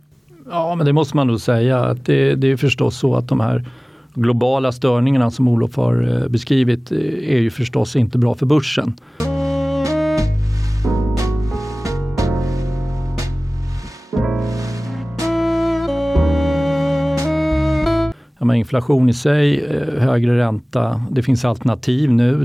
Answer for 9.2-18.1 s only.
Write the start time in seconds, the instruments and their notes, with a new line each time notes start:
Already playing: upright bass D#2, grand piano D#3 G3 A#3 C#4 D#4
9.25 tenor saxophone C#4
9.84 tenor saxophone D#4, snare
10.17 upright bass G#1, brush sweep, snare
10.84 grand piano F#3 G#3 A#3 B3 D#4
11.17 grand piano F#4, brush sweep, snare, hi-hat pedal
11.51 upright bass A#1, grand piano G#4
11.85 upright bass F#1, grand piano A#4, snare
12.18 upright bass F1, grand piano F#3 A3 C4 D#4 F4, brush sweep, snare
13.18 brush sweep, snare, hi-hat pedal
13.83 muted upright bass stroke
14.13 upright bass A#1, grand piano G#3 A#3
14.18 grand piano C#4 C5, brush sweep
14.24 grand piano E4
14.86 tenor saxophone C4
15.19 tenor saxophone E4, brush sweep, snare, hi-hat pedal
15.88 tenor saxophone C#4
16.14 upright bass D#2, grand piano E3 G3 A#3 C#4, brush sweep
16.19 grand piano D#3
17.17 brush sweep, snare, hi-hat pedal
17.25 tenor saxophone D#4
17.51 upright bass C#2
17.82 upright bass A1
17.86 tenor saxophone E4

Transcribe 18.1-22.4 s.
Menar, inflation i sig, eh, högre ränta, det finns alternativ nu.